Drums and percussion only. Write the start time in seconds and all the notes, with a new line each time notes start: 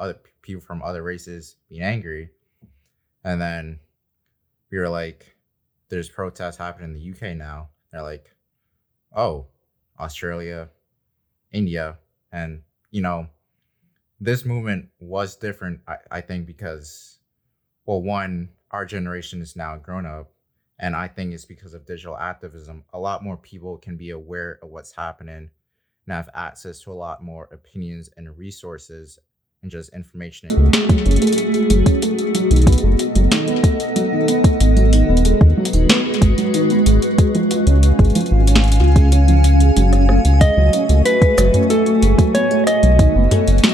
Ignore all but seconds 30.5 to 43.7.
30.73 snare, closed hi-hat
30.89 kick, closed hi-hat
31.06 closed hi-hat
31.11 closed hi-hat
31.16 closed hi-hat
31.22 closed hi-hat
31.27 closed hi-hat
31.33 closed hi-hat
31.38 closed hi-hat
31.54 closed hi-hat
31.70 closed hi-hat
31.86 kick, closed hi-hat
32.02 closed hi-hat
32.19 closed hi-hat
32.35 closed hi-hat
32.51 closed hi-hat
32.56 closed hi-hat
32.62 closed hi-hat
32.67 kick, closed hi-hat
32.72 closed hi-hat
32.78 closed hi-hat
32.99 closed hi-hat
33.15 closed hi-hat
33.32 snare, closed hi-hat
33.48 closed hi-hat
33.64 kick, closed hi-hat
33.80 closed hi-hat
33.96 closed hi-hat
34.28 closed hi-hat
34.44 kick, closed hi-hat
34.60 closed hi-hat
34.77 closed hi-hat
34.93 closed hi-hat
35.17 closed hi-hat
35.25 closed hi-hat
35.41 kick
35.65 closed hi-hat
35.73 closed hi-hat
35.89 snare, closed hi-hat
36.14 closed hi-hat
36.22 kick, closed hi-hat
36.38 closed hi-hat
36.54 closed hi-hat
36.70 closed hi-hat
36.86 closed hi-hat
37.02 closed hi-hat
37.18 kick, closed hi-hat
37.35 closed hi-hat
37.51 closed hi-hat
37.67 closed hi-hat
37.83 closed hi-hat
37.99 kick, closed hi-hat
38.05 closed hi-hat
38.10 closed hi-hat
38.15 closed hi-hat
38.21 closed hi-hat
38.26 closed hi-hat
38.47 closed hi-hat
38.55 snare
38.64 closed hi-hat
38.68 closed hi-hat
38.72 closed hi-hat
38.84 closed hi-hat
38.88 closed hi-hat
38.92 closed hi-hat
38.96 kick, closed hi-hat
39.12 closed hi-hat
39.28 closed hi-hat
39.44 closed hi-hat
39.60 closed hi-hat
39.77 closed hi-hat
39.93 cross-stick, closed hi-hat
40.09 cross-stick
40.25 closed hi-hat
40.41 kick, closed hi-hat
40.73 closed hi-hat
40.89 closed hi-hat
41.05 closed hi-hat
41.22 kick, closed hi-hat
41.38 cross-stick, closed hi-hat, cabasa
41.54 closed hi-hat, mid tom
41.70 closed hi-hat
41.86 closed hi-hat
42.02 closed hi-hat
42.18 kick, closed hi-hat
42.35 closed hi-hat
42.51 closed hi-hat
42.67 cross-stick, closed hi-hat
42.83 closed hi-hat
42.99 kick, closed hi-hat
43.31 closed hi-hat, mid tom
43.48 closed hi-hat
43.58 closed hi-hat
43.64 snare, closed hi-hat
43.69 closed hi-hat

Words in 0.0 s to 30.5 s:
other people from other races being angry. And then we were like, there's protests happening in the UK now. They're like, oh, Australia, India. And, you know, this movement was different, I, I think, because well, one, our generation is now grown up, And I think it's because of digital activism. A lot more people can be aware of what's happening and have access to a lot more opinions and resources and just information